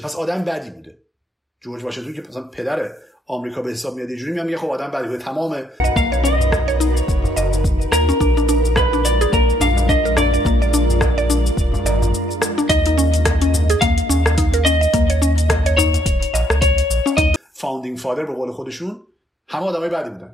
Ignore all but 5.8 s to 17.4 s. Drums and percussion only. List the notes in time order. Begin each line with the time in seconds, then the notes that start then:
5.85 shaker
5.96 kick, shaker
6.12 darbuka ka, shaker
6.25 shaker
6.40 darbuka dum, shaker
6.52 kick, cross-stick, darbuka tek, shaker
6.69 shaker
6.81 shaker
6.97 shaker
7.08 kick, shaker
7.24 darbuka dum, shaker
7.37 darbuka ka, darbuka tek, shaker
7.53 darbuka dum, shaker
7.64 kick, shaker
7.81 shaker
7.92 cross-stick, darbuka ka, darbuka tek, shaker
8.09 darbuka ka, shaker
8.20 kick, shaker
8.37 darbuka ka, shaker
8.49 shaker
8.65 shaker
8.76 kick, cross-stick, darbuka tek, shaker
8.93 shaker
9.05 darbuka tek, shaker
9.21 shaker
9.33 kick, shaker
9.50 shaker
9.60 darbuka dum, shaker
9.76 darbuka ka, darbuka tek, shaker
9.89 kick, shaker
10.06 shaker
10.17 cross-stick, darbuka dum, shaker
10.34 shaker
10.45 kick, shaker
10.61 darbuka ka, shaker
10.74 shaker
10.90 darbuka dum, shaker
11.01 kick, cross-stick, darbuka tek, shaker
11.18 shaker
11.30 darbuka tek, shaker
11.46 shaker
11.57 kick, shaker
11.74 darbuka dum, shaker
11.86 darbuka ka, darbuka tek, shaker
12.02 darbuka dum, shaker
12.14 shaker
12.31 shaker
12.41 cross-stick, darbuka ka, darbuka tek, shaker
12.58 darbuka ka, shaker
12.70 kick, closed hi-hat, shaker
12.86 closed hi-hat, shaker
12.99 shaker
13.14 closed hi-hat, shaker
13.25 kick, cross-stick, closed hi-hat, darbuka tek, shaker
13.41 closed hi-hat, shaker
13.54 darbuka tek, darbuka dum, shaker
13.70 closed hi-hat, shaker
13.82 kick, closed hi-hat, darbuka ka, shaker
13.98 closed hi-hat, shaker
14.10 darbuka ka, shaker
14.26 cross-stick, darbuka tek, shaker
14.38 kick, closed hi-hat, shaker
14.54 closed hi-hat, shaker
14.66 darbuka ka, shaker
14.83 shaker
14.94 kick, closed hi-hat, shaker
15.10 closed hi-hat, shaker
15.23 shaker
15.38 closed hi-hat, shaker
15.49 kick, cross-stick, closed hi-hat, darbuka tek, darbuka dum, shaker
15.66 closed hi-hat, shaker
15.78 darbuka dum, shaker
15.94 closed hi-hat, darbuka ka, shaker
16.06 kick, closed hi-hat, shaker
16.22 closed hi-hat, shaker
16.33 darbuka ka, darbuka tek, shaker
16.50 cross-stick, shaker
16.62 kick, closed hi-hat, shaker
16.78 closed hi-hat, shaker
16.90 darbuka tek, shaker
17.06 darbuka ka, shaker
17.18 kick, closed hi-hat, shaker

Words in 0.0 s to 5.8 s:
پس آدم بدی بوده. جورج واشنگتن که مثلا پدر آمریکا به حساب میاد اینجوری میان میگه خب آدم بدی بوده. تمام